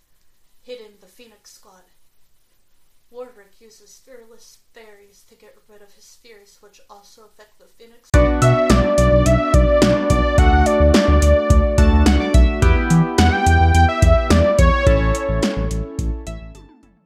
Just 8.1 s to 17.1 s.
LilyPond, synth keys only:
\new Staff \with { instrumentName = "Synth keys" } { \time 4/4 \key b \minor \tempo 4 = 107 << { r1 | r2 r8 a''8 fis''16 d''16 e''8 | r1 | r2 r8 e''8 a''4 | } \\ { <b d' fis'>2. <b d' fis'>4 | <a d' fis'>2~ <a d' fis'>8 <a d' fis'>4. | <b e' g'>1 | <cis' e' a'>2.~ <cis' e' a'>8 <cis' e' a'>8 | } >> }